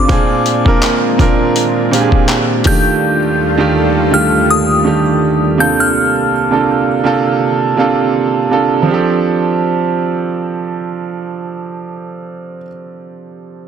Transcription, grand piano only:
0.00 0.09 C4 medium
0.00 0.10 D4 medium
0.00 0.12 G4 medium
0.00 0.11 C5 medium
0.08 0.54 A#2 loud
0.08 0.55 C4 medium
0.08 0.55 D4 medium
0.08 0.55 F4 loud
0.08 0.56 G#4 loud
0.65 1.09 A#2 medium
0.65 1.10 C4 medium
0.65 1.10 D4 medium
0.65 1.10 F4 medium
0.65 1.11 A#4 loud
1.18 1.79 A#2 loud
1.18 1.80 C4 medium
1.18 1.80 D4 medium
1.18 1.80 F4 medium
1.18 1.81 A#4 loud
1.91 2.52 A#2 loud
1.91 2.53 C4 medium
1.91 2.53 D4 medium
1.91 2.54 F4 medium
1.91 2.00 G4 medium
2.01 2.57 G#4 loud
2.65 3.39 D#3 medium
2.65 3.40 A3 medium
2.65 3.40 D4 medium
2.65 3.41 F4 medium
2.65 3.41 G4 loud
3.58 4.02 D#3 medium
3.58 4.02 A3 medium
3.58 4.03 D4 medium
3.58 4.03 F4 medium
3.58 4.03 G4 loud
4.11 4.72 D#3 medium
4.11 4.72 A3 medium
4.11 4.73 D4 medium
4.11 4.73 F4 medium
4.11 4.73 G4 medium
4.84 5.58 D#3 medium
4.84 5.58 A3 medium
4.84 5.57 D4 medium
4.84 5.58 F4 medium
4.84 5.59 G4 medium
5.57 6.32 C3 medium
5.57 6.33 A#3 medium
5.57 6.33 D4 medium
5.57 6.33 F4 medium
5.57 6.34 A4 medium
6.50 6.95 C3 medium
6.50 6.95 A#3 medium
6.50 6.95 D4 medium
6.50 6.96 F4 medium
6.50 6.96 A4 medium
7.04 7.65 C3 loud
7.04 7.65 A#3 medium
7.04 7.65 D4 medium
7.04 7.66 F4 medium
7.04 7.66 A4 loud
7.77 8.38 C3 medium
7.77 8.38 A#3 medium
7.77 8.39 D4 medium
7.77 8.39 F4 medium
7.77 8.39 A4 loud
8.50 8.81 C3 medium
8.50 8.81 A#3 medium
8.50 8.81 D4 medium
8.50 8.82 F4 medium
8.50 8.82 A4 loud
8.82 12.57 F3 medium
8.82 12.60 C4 medium
8.88 12.63 D4 medium
8.88 12.66 G4 medium
8.94 12.69 A4 medium

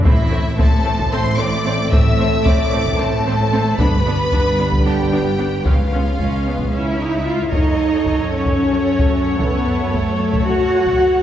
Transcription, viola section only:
0.05 0.14 A3 medium
0.05 0.13 C4 medium
0.31 0.40 A3 medium
0.31 0.39 C4 medium
0.58 0.66 A3 medium
0.58 0.66 C4 medium
0.85 0.93 A3 soft
0.85 0.93 C4 soft
1.12 1.20 A3 medium
1.12 1.20 C4 medium
1.38 1.46 A3 medium
1.38 1.46 C4 medium
1.65 1.73 A3 medium
1.65 1.73 C4 medium
1.92 2.00 A3 medium
1.92 2.00 C4 medium
2.19 2.27 A3 medium
2.19 2.27 C4 medium
2.46 2.54 A3 medium
2.46 2.54 C4 medium
2.73 2.81 A3 soft
2.73 2.81 C4 soft
2.99 3.07 A3 medium
2.99 3.07 C4 medium
3.26 3.34 A3 medium
3.26 3.34 C4 medium
3.53 3.61 A3 medium
3.53 3.61 C4 medium
3.79 3.88 B3 medium
3.79 3.87 D4 medium
4.06 4.14 B3 medium
4.06 4.14 D4 soft
4.32 4.40 B3 soft
4.32 4.40 D4 soft
4.59 4.67 B3 soft
4.59 4.67 D4 soft
4.86 4.94 B3 soft
4.86 4.94 D4 soft
5.12 5.20 B3 soft
5.12 5.20 D4 soft
5.39 5.47 B3 soft
5.39 5.47 D4 soft
5.65 5.73 B3 soft
5.65 5.73 C#4 soft
5.92 6.00 B3 soft
5.92 6.00 C#4 soft
6.18 6.43 C#4 soft
6.46 6.72 B3 soft
6.72 6.98 C#4 soft
6.99 7.26 D#4 medium
7.26 7.52 F4 soft
7.52 11.22 A4 soft
7.52 11.22 C#5 soft

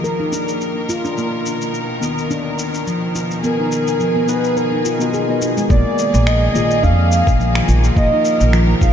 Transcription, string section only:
0.00 5.66 D#3 medium
0.00 1.13 A#3 medium
0.00 3.40 A#4 medium
1.17 5.66 B2 medium
3.44 5.68 G#4 medium
5.70 8.92 D#3 medium
5.70 8.92 A#3 medium
5.70 7.94 G#4 medium
7.97 8.92 A#4 medium

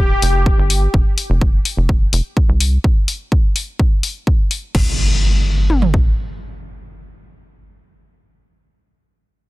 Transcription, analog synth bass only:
0.00 0.16 D#1 medium
0.22 0.52 F1 loud
0.58 0.88 G1 loud
0.94 1.02 F1 loud
1.30 1.59 F1 medium
1.77 2.07 F1 medium
2.13 2.21 F1 loud
2.49 2.78 C2 medium
4.75 6.14 G1 medium

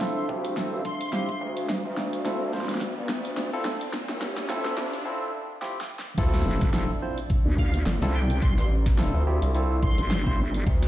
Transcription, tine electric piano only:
0.01 0.25 C4 medium
0.01 0.25 E4 medium
0.01 0.25 F4 medium
0.01 0.25 A4 medium
0.29 0.54 C4 medium
0.29 0.54 E4 medium
0.29 0.54 F4 medium
0.29 0.54 G4 medium
0.57 0.81 C4 medium
0.57 0.81 E4 medium
0.57 0.81 F4 medium
0.57 0.81 A4 medium
1.13 1.29 C4 medium
1.13 1.29 E4 medium
1.13 1.29 F4 medium
1.13 1.29 G4 medium
2.25 2.42 C4 medium
2.25 2.42 E4 medium
2.25 2.41 F4 medium
2.25 2.42 A4 medium
2.53 2.70 C4 medium
2.53 2.70 E4 medium
2.53 2.69 F4 medium
2.53 2.70 C5 medium
3.53 3.66 C4 medium
3.53 3.66 E4 medium
3.53 3.66 F4 medium
3.53 3.66 A4 loud
4.49 4.73 C4 medium
4.49 4.73 E4 medium
4.49 4.73 F4 medium
4.49 4.73 A4 loud
4.77 5.03 C4 medium
4.77 5.03 E4 medium
4.77 5.03 F4 medium
4.77 5.03 G4 medium
5.05 5.29 C4 medium
5.05 5.29 E4 medium
5.05 5.29 F4 medium
5.05 5.29 A4 medium
5.61 5.78 C4 medium
5.61 5.78 E4 medium
5.61 5.78 F4 medium
5.61 5.78 G4 medium
6.18 6.69 C4 loud
6.18 6.69 E4 medium
6.18 6.69 F4 medium
6.18 6.69 A4 loud
6.74 6.90 C4 medium
6.74 6.90 E4 medium
6.74 6.90 F4 medium
6.74 6.90 A4 medium
7.02 7.18 C4 medium
7.02 7.18 E4 medium
7.02 7.18 F4 medium
7.02 7.18 C5 medium
8.02 8.15 C4 medium
8.02 8.15 E4 medium
8.02 8.15 F4 medium
8.02 8.15 A4 loud
8.99 9.22 C4 medium
8.99 9.22 E4 medium
8.99 9.22 F4 medium
8.99 9.22 A4 loud
9.27 9.52 C4 medium
9.27 9.52 E4 medium
9.27 9.52 F4 medium
9.27 9.52 G4 medium
9.55 9.78 C4 medium
9.55 9.78 E4 medium
9.55 9.78 F4 medium
9.55 9.78 A4 medium
10.27 10.39 C4 medium
10.27 10.39 E4 medium
10.27 10.39 F4 medium
10.27 10.39 C5 medium

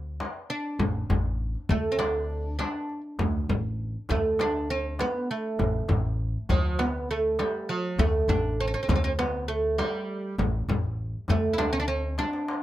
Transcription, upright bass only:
0.00 0.21 D2 medium
0.79 1.02 A1 medium
1.10 1.55 A1 medium
1.69 2.60 D2 medium
3.19 3.42 D2 medium
3.49 3.95 A1 medium
4.09 5.01 D2 medium
5.59 5.82 A1 medium
5.89 6.35 A1 medium
6.49 7.40 D2 medium
7.98 8.21 D2 medium
8.28 8.74 A1 medium
8.88 9.80 D2 medium
10.38 10.61 A1 medium
10.69 11.14 A1 medium
11.28 12.20 D2 medium

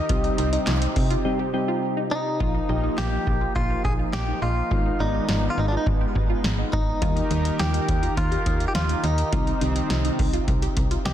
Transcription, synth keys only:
0.10 0.78 G3 medium
0.10 0.78 C4 medium
0.10 0.78 D#4 medium
0.10 0.78 G4 medium
1.25 1.42 G3 medium
1.25 1.42 C4 medium
1.25 1.42 D#4 medium
1.25 1.42 G4 loud
1.54 2.05 G3 medium
1.54 2.05 C4 medium
1.54 2.05 D#4 medium
1.54 2.05 G4 medium
2.40 2.57 F3 medium
2.40 2.57 A#3 medium
2.40 2.57 D#4 medium
2.40 2.57 F4 medium
2.69 3.37 F3 medium
2.69 3.37 A#3 medium
2.69 3.37 D#4 medium
2.69 3.37 G4 medium
4.71 4.88 D#3 medium
4.71 4.88 G#3 medium
4.71 4.88 B3 medium
4.71 4.88 D#4 medium
5.00 5.68 D#3 medium
5.00 5.68 G#3 medium
5.00 5.68 B3 medium
5.00 5.68 D5 medium
7.02 7.19 D#3 medium
7.02 7.19 G3 medium
7.02 7.19 A#3 medium
7.02 7.19 D#4 medium
7.31 7.99 D#3 medium
7.31 7.99 G3 medium
7.31 7.99 A#3 medium
7.31 7.99 D#4 medium
9.32 9.50 D#3 medium
9.32 9.50 G3 medium
9.32 9.50 C4 medium
9.32 9.49 D#4 medium
9.61 10.29 D#3 medium
9.61 10.29 G3 medium
9.61 10.29 C4 medium
9.61 10.29 D#4 medium
11.06 11.13 D#5 medium

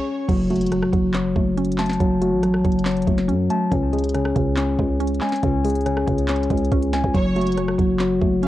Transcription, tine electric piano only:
0.00 0.29 C#4 medium
0.29 0.70 F#3 medium
0.50 1.79 F#4 medium
0.72 1.13 F#3 medium
1.14 1.99 F#3 medium
1.79 3.07 A5 medium
2.00 2.42 F#3 medium
2.22 3.50 F#4 medium
2.43 2.85 F#3 medium
2.86 3.72 F#3 medium
3.50 3.72 A5 medium
3.71 4.13 C#4 medium
3.93 5.22 G#4 medium
4.14 4.56 C#4 medium
4.57 5.42 C#4 medium
5.22 6.50 G#5 medium
5.43 5.85 C#4 medium
5.65 6.93 G#4 medium
5.86 6.28 C#4 medium
6.29 7.15 C#4 medium
6.93 7.15 G#5 medium
7.14 7.56 F#3 medium
7.36 8.47 F#4 medium
7.57 7.99 F#3 medium
8.00 8.47 F#3 medium

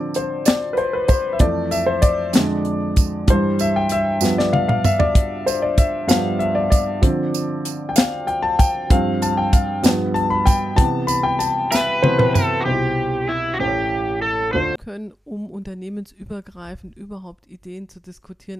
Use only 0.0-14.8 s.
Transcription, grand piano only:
0.00 1.36 D3 soft
0.00 1.37 F3 soft
0.00 1.37 C4 medium
0.00 0.19 D5 medium
0.16 0.48 C5 medium
0.46 0.72 D5 medium
0.73 0.78 B4 medium
0.78 0.83 C5 medium
0.93 1.08 B4 medium
1.09 1.34 C5 medium
1.33 1.40 E5 medium
1.39 1.81 F2 soft
1.39 1.82 E3 soft
1.39 1.82 A3 medium
1.39 1.69 D5 medium
1.71 1.88 E5 medium
1.86 2.03 C5 medium
2.02 2.92 D5 loud
2.33 2.75 F2 soft
2.33 2.75 D3 soft
2.33 2.76 G#3 medium
3.27 4.17 G2 medium
3.27 4.18 E3 soft
3.27 4.18 G3 medium
3.27 3.61 C5 medium
3.61 3.76 E5 medium
3.76 3.92 G5 medium
3.92 4.39 E5 medium
4.21 6.05 G2 soft
4.21 6.05 F3 soft
4.21 6.06 B3 medium
4.38 4.54 D5 medium
4.53 4.67 F5 medium
4.68 4.85 F5 medium
4.85 5.01 E5 medium
4.99 5.43 D5 loud
5.46 5.63 C5 medium
5.62 5.77 D5 medium
5.78 6.10 E5 medium
6.07 6.98 G2 soft
6.07 6.98 F3 soft
6.07 6.99 B3 medium
6.07 6.41 F5 medium
6.39 6.54 E5 medium
6.55 6.69 D5 medium
6.70 7.30 D5 medium
7.02 7.44 D3 soft
7.02 7.44 F3 soft
7.02 7.44 C4 medium
7.89 7.96 G5 medium
7.96 8.29 F5 medium
8.27 8.32 G5 medium
8.43 8.48 A5 medium
8.59 8.91 G5 medium
8.90 9.80 G2 medium
8.90 9.80 F3 soft
8.90 9.81 C4 medium
8.90 9.23 F5 medium
9.22 9.27 A5 medium
9.37 9.53 G5 medium
9.53 9.82 F5 medium
9.83 10.73 G2 medium
9.83 10.74 F3 soft
9.83 10.74 B3 medium
10.14 10.31 A5 medium
10.30 10.47 B5 medium
10.46 10.78 G5 medium
10.76 12.01 C3 medium
10.76 12.02 E3 soft
10.76 12.02 B3 medium
10.76 11.06 A5 loud
11.07 11.12 B5 loud
11.23 11.40 G5 medium
11.39 11.72 A5 medium
11.71 12.04 E5 medium
12.03 12.31 C3 soft
12.03 12.32 E3 soft
12.03 12.32 B3 medium
12.03 12.19 C5 medium
12.19 12.63 B4 medium
12.65 13.56 C2 soft
12.65 13.43 B2 soft
12.65 13.56 C3 soft
12.65 12.73 D#4 soft
12.65 13.43 G4 soft
12.65 13.43 C5 medium
12.72 13.46 E4 soft
13.59 14.51 A1 soft
13.59 14.50 A2 soft
13.59 14.37 A3 soft
13.59 14.37 E4 soft
13.59 14.37 G4 soft
13.59 13.67 C5 soft
13.67 14.41 C#5 soft
14.54 14.76 D2 soft
14.54 14.76 D3 soft
14.54 14.76 A3 soft
14.54 14.76 D4 soft
14.54 14.76 F4 soft
14.54 14.76 C5 medium

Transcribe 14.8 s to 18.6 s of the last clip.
können, um unternehmensübergreifend überhaupt Ideen zu diskutieren,